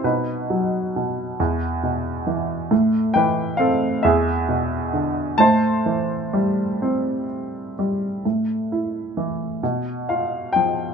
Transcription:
X:1
M:6/8
L:1/8
Q:3/8=44
K:Am
V:1 name="Upright piano"
[^DB]4 z2 | z [Bg] [Af] [^Ge]3 | [ca]4 z2 | z4 f g |]
V:2 name="Upright piano" clef=bass
B,, ^F, B,, E,, B,, E, | A,, E, C E,, B,, D, | A,, E, G, C2 G, | A,, E E, B,, F F, |]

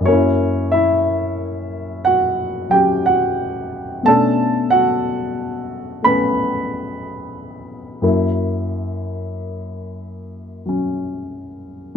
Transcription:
X:1
M:4/4
L:1/8
Q:"Swing" 1/4=60
K:F#phr
V:1 name="Grand piano"
[Cc] [Ee]3 [Ff] [Gg] [Ff]2 | [Aa] [Ff]3 [Bb]4 | z8 |]
V:2 name="Grand piano"
[F,,F,^A,E]4- [F,,F,A,E] [F,C]3 | [B,,A,CD]4 [A,B,C]4 | [F,,F,^A,E]4- [F,,F,A,E] [F,C]3 |]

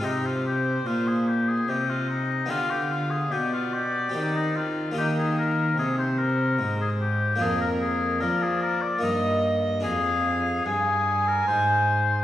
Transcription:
X:1
M:3/4
L:1/16
Q:1/4=74
K:Cm
V:1 name="Violin"
c8 e4 | f4 d8 | B4 c8 | B4 d4 e4 |
f4 a8 |]
V:2 name="Oboe"
E F G2 F A G A G F E2 | F G F A G F G2 G E F2 | G A B2 A c B3 A G2 | A B A2 B A B d e2 z2 |
A4 A3 B c4 |]
V:3 name="Harpsichord"
[CEG]12 | [=B,DG]8 [CG]4 | [B,EG]12 | [B,DF]8 [B,EB]4 |
[DA]12 |]
V:4 name="Harpsichord" clef=bass
C,4 B,,4 C,4 | D,4 =B,,4 E,4 | E,4 C,4 A,,4 | F,,4 F,4 G,,4 |
F,,4 G,,4 A,,4 |]
V:5 name="Cello" clef=bass
C,4 B,,4 C,4 | D,4 =B,,4 E,4 | E,4 C,4 A,,4 | F,,4 F,4 G,,4 |
F,,4 G,,4 A,,4 |]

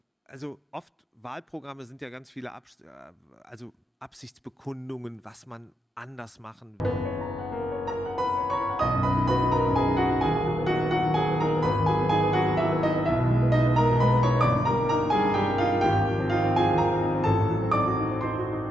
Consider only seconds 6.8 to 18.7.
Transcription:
X:1
M:3/4
L:1/16
Q:1/4=127
K:B
V:1 name="Grand piano"
B,4 A,2 [Aa]2 [Bb]2 [cc']2 | [dd']2 [Bb]2 [Bb]2 [Aa]2 [Gg]2 [Ff]2 | [Gg]4 [Ff]2 [Ff]2 [Gg]2 [Aa]2 | [Bb]2 [Gg]2 [Gg]2 [Ff]2 [Ee]2 [Dd]2 |
[Ee]4 [Dd]2 [Aa]2 [Bb]2 [cc']2 | [K:Eb] [dd']2 [Bb]2 [Bb]2 [Aa]2 [Gg]2 [Ff]2 | [Gg]4 [Ff]2 [Aa]2 [Bb]2 z2 | [=A=a]4 [dd']4 [cc']4 |]
V:2 name="Grand piano"
F,,, c a f2 c a f2 c a f | B,,, F,, B, D F D B, F,, B, D2 D | [D,,,D,,] D, F, B, D B, F, D, F, B, D B, | G,,, D,, F, B, D B, F, D,, F, B,2 B, |
B,,, B,, G, B,2 B, G, B,, G, B, D B, | [K:Eb] G,,, G,, G, B, E B, G, G,, G, B, E B, | A,,, E,, F, C E C F, E,, F, C E C | =A,,, =A,, ^F, C E ^F E C E F E C |]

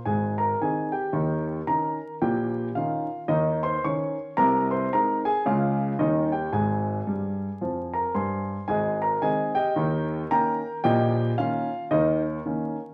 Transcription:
X:1
M:4/4
L:1/8
Q:"Swing" 1/4=111
K:Ab
V:1 name="Grand piano"
[Aa] [Bb] [Aa] [Gg]3 [Bb]2 | [Gg]2 [Ff]2 [Ee] [cc'] [dd']2 | [Bb] [cc'] [Bb] [Aa] [Ff]2 [Ee] [Gg] | [Aa]4- [Aa] [Bb] [cac']2 |
[Aea] [Bb] [Aea] [Geg]3 [Bgb]2 | [Geg]2 [Ff]2 [EBe] z3 |]
V:2 name="Grand piano" clef=bass
[A,,,A,,]2 [E,CE]2 [E,,E,]2 [E,DE]2 | [B,,,B,,]2 [E,DE]2 [E,,E,]2 [E,DE]2 | [C,,C,]2 [A,CE]2 [D,,D,A,D]2 [E,,E,G,D]2 | [A,,,A,,]2 [G,,G,]2 [F,,F,]2 [G,,G,]2 |
[A,,,A,,]2 [E,A,C]2 [E,,E,]2 [E,B,D]2 | [B,,,B,,]2 [E,B,D]2 [E,,E,]2 [E,B,D]2 |]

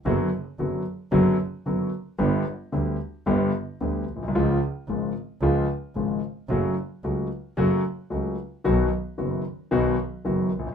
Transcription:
X:1
M:4/4
L:1/16
Q:1/4=112
K:Bdor
V:1 name="Grand piano" clef=bass
[F,,D,F,B,F]2 z2 [F,,D,F,B,F]2 z2 [F,,D,F,B,F]2 z2 [F,,D,F,B,F]2 z2 | [=G,,,=G,,D,=G,B,=G]2 z2 [D,,D,G,B,G]2 z2 [G,,,G,,D,G,B,G]2 z2 [D,,D,G,B,G]2 z/2 ^A,,,/2 B,,,/2 ^B,,,/2 | [C,,C,^E,G,^E]2 z2 [G,,,G,,C,E,G,E]2 z2 [C,,C,E,G,E]2 z2 [G,,,G,,C,E,G,E]2 z2 | [F,,C,F,A,F]2 z2 [C,,C,F,A,F]2 z2 [F,,C,F,A,F]2 z2 [C,,C,F,A,F]2 z2 |
[B,,,B,,^D,F,B,F]2 z2 [F,,,F,,D,F,B,F]2 z2 [B,,,B,,D,F,B,F]2 z2 [F,,,F,,D,F,B,F]2 z/2 ^A,,,/2 B,,,/2 z/2 |]
V:2 name="Double bass" clef=bass
F,,,2 z2 F,,,2 z2 F,,,2 z2 F,,,2 z2 | =G,,,2 z2 D,,2 z2 G,,,2 z2 D,,2 B,,,2 | C,,2 z2 G,,,2 z2 C,,2 z2 G,,,2 z2 | F,,,2 z2 C,,2 z2 F,,,2 z2 C,,2 z2 |
B,,,2 z2 F,,,2 z2 B,,,2 z2 F,,,2 B,,,2 |]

